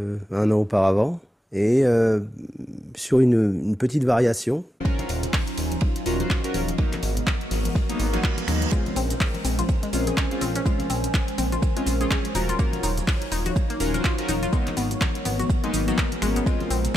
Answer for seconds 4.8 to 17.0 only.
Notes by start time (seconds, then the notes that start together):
Already playing: F#3 C#4 D#4 F4 A#4 C5 G#5
4.85 C#4 F4 F#4 A#4, kick, ride
4.94 F5
4.99 snare, closed hi-hat, muted conga, high conga, low conga
5.09 D#1, open hi-hat, ride
5.23 snare, closed hi-hat, low conga
5.33 D#5, kick, snare, clap, open hi-hat, muted conga, high conga
5.47 closed hi-hat
5.57 D#1, open hi-hat, ride
5.72 closed hi-hat, high conga
5.81 kick, ride, muted conga
5.95 snare, closed hi-hat
6.06 D#1 C#4 F4 F#4 A#4, open hi-hat, ride
6.19 C#4 F4 F#4 C5, snare, closed hi-hat, muted conga, high conga
6.30 kick, snare, clap, ride
6.44 C#4 F4 F#4 A#4, closed hi-hat
6.54 D#1, open hi-hat, ride, high conga
6.68 closed hi-hat, muted conga
6.78 F#3 G#3 A#3 B3 D#4 F#4 A#4, kick, ride
6.93 snare, clap, closed hi-hat, high conga, low conga
7.02 G#1 G#4, open hi-hat, ride, muted conga
7.17 A#4, closed hi-hat, low conga
7.26 F#5, kick, snare, clap, ride, high conga
7.41 closed hi-hat
7.51 G#1, snare, open hi-hat, muted conga
7.65 closed hi-hat, high conga
7.75 kick, snare, ride, reverse cymbal
7.89 F#3 A#3 B3 D#4, closed hi-hat, muted conga
8.00 G#1, open hi-hat, ride
8.13 F#3 A#3 B3 D#4, snare, closed hi-hat, ride, high conga
8.23 F#3 A#3 B3 F4, kick, clap
8.38 closed hi-hat, ride, muted conga
8.48 D#2 F#3 A#3 B3 D#4, finger snap, open hi-hat, ride, high conga, low conga
8.62 closed hi-hat
8.72 G#3 C4 C#4 F4 A#4 C5, kick, ride, shaker
8.86 snare, closed hi-hat, muted conga, high conga, low conga
8.96 A#1 C4, open hi-hat, ride, shaker
9.10 snare, closed hi-hat, low conga, shaker
9.19 G#5, kick, snare, clap, open hi-hat, high conga, shaker
9.25 C5
9.34 closed hi-hat, muted conga
9.45 A#1 C4, snare, open hi-hat, ride, shaker
9.59 F4, closed hi-hat, high conga, shaker
9.69 kick, ride, muted conga, shaker
9.83 G#3, snare, closed hi-hat
9.93 A#1 G#3 C4 C#4 F4, open hi-hat, ride, shaker
10.07 G#3 C4 C#4 G#4, snare, closed hi-hat, high conga, shaker
10.17 C#4, kick, snare, clap, ride, muted conga, shaker
10.31 G#3 C4 C#4 F4, closed hi-hat
10.41 A#1 C4, open hi-hat, ride, high conga, shaker
10.55 C#4, closed hi-hat, muted conga, shaker
10.65 G#3 C4 C#4 F4, kick, ride, shaker
10.80 snare, closed hi-hat, high conga, low conga
10.90 A#1 C4, open hi-hat, ride, shaker
11.04 closed hi-hat, muted conga, shaker
11.14 kick, snare, clap, ride, high conga, shaker
11.28 closed hi-hat
11.38 A#1 C4, open hi-hat, ride, muted conga, shaker
11.52 F4, closed hi-hat, high conga, shaker
11.62 kick, ride, shaker
11.76 G#3 C4 C#4 F4, closed hi-hat
11.86 A#1, open hi-hat, ride, muted conga, shaker
12.00 G#3 C4 C#4 F4 G#4, closed hi-hat, high conga, shaker
12.10 G#3 C4 C#4 G#4, kick, snare, clap, ride, shaker
12.24 closed hi-hat, muted conga
12.35 D#1 F#3 C#4 D#4 F4 F#4 A#4 C#5, open hi-hat, ride, high conga, low conga, shaker
12.49 F4, closed hi-hat, shaker
12.59 A#3 C#4 F4 F#4 A#4 F5, kick, ride, shaker
12.64 F#3 C#5
12.73 snare, closed hi-hat, muted conga, high conga, low conga
12.83 D#1 D#4, open hi-hat, ride, shaker
12.97 snare, closed hi-hat, low conga, shaker
13.07 kick, snare, clap, open hi-hat, muted conga, high conga, shaker
13.22 closed hi-hat
13.32 D#1 D#4, snare, open hi-hat, ride, shaker
13.46 F#4, closed hi-hat, high conga, shaker
13.56 kick, ride, muted conga, shaker
13.70 A#3, snare, closed hi-hat
13.80 D#1 C#4 F4 F#4 A#4, open hi-hat, ride, shaker
13.94 C#4 F4 F#4 A#4 C5, snare, closed hi-hat, muted conga, high conga, shaker
14.04 F4, kick, snare, clap, ride, shaker
14.18 C#4 F4 F#4 A#4, closed hi-hat
14.29 D#1 D#4, open hi-hat, ride, high conga, shaker
14.43 F4, closed hi-hat, muted conga, shaker
14.53 F#3 G#3 A#3 B3 D#4 F#4 A#4, kick, ride, shaker
14.67 snare, clap, closed hi-hat, high conga, low conga
14.77 G#1 B3, open hi-hat, ride, muted conga, shaker
14.90 G#4, closed hi-hat, shaker
15.01 kick, snare, clap, ride, high conga, shaker
15.07 A#4
15.15 closed hi-hat
15.25 G#1 B3, open hi-hat, ride, muted conga, shaker
15.39 F#4, closed hi-hat, high conga, shaker
15.50 kick, ride, shaker
15.63 F#3 G#3 A#3 B3 D#4, closed hi-hat, muted conga
15.74 G#1, open hi-hat, ride, shaker
15.88 F#3 A#3 B3 D#4 F#4, closed hi-hat, high conga, shaker
15.98 D#4, kick, snare, clap, ride, shaker
16.12 closed hi-hat, muted conga
16.22 G#1 F#3 G#3 A#3 B3 C#4, finger snap, open hi-hat, ride, high conga, low conga, shaker
16.36 B3, closed hi-hat, shaker
16.46 G#3 C4 C#4 F4 C5, kick, ride, shaker
16.60 snare, closed hi-hat, muted conga, high conga, low conga
16.70 A#1 C4, open hi-hat, ride, shaker
16.84 snare, closed hi-hat, low conga, shaker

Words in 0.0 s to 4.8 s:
un an auparavant, et sur une petite variation,